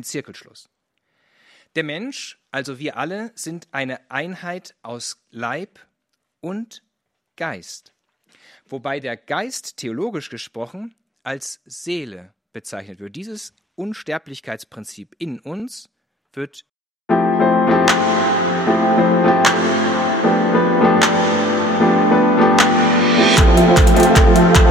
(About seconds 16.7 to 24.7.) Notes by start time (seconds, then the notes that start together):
17.09 F3 A3 C4 E4 G4
17.39 F3 A3 C4 E4 C5
17.67 F3 A3 C4 E4
17.71 G4
17.89 clap
18.66 F3 A3 C4 E4 G4
18.96 F3 A3 C4 E4 C5
19.24 F3 A3 C4 E4 G4
19.45 clap
20.23 F3 A3 B3 D4 G4
20.53 F3 A3 B3 D4 B4
20.81 F3 A3 B3 D4
20.85 G4
21.02 clap
21.80 F3 A3 B3 D4 G4
22.10 F3 A3 B3 D4 B4
22.37 F3 A3 B3 D4 G4
22.59 clap, reverse cymbal
23.17 F3 A3 C4 E4 G4
23.37 F1 F3 A3 C4 F4 A4 E5 G5, kick, clap, closed hi-hat, riser
23.48 C5
23.57 E5, closed hi-hat
23.66 F3 A3 C4 E4 C5 F5
23.77 A4, kick, clap, closed hi-hat
23.87 C5, closed hi-hat
23.94 F3 A3 C4 E5, closed hi-hat
23.98 G4, closed hi-hat
24.03 F5, closed hi-hat
24.16 F1 F3 F4 A4 E5 G5, kick, clap, closed hi-hat
24.26 C5
24.36 E5, closed hi-hat
24.46 F5
24.55 A4, kick, clap, closed hi-hat
24.65 F1 F3 F4 A4 C5 E5 A5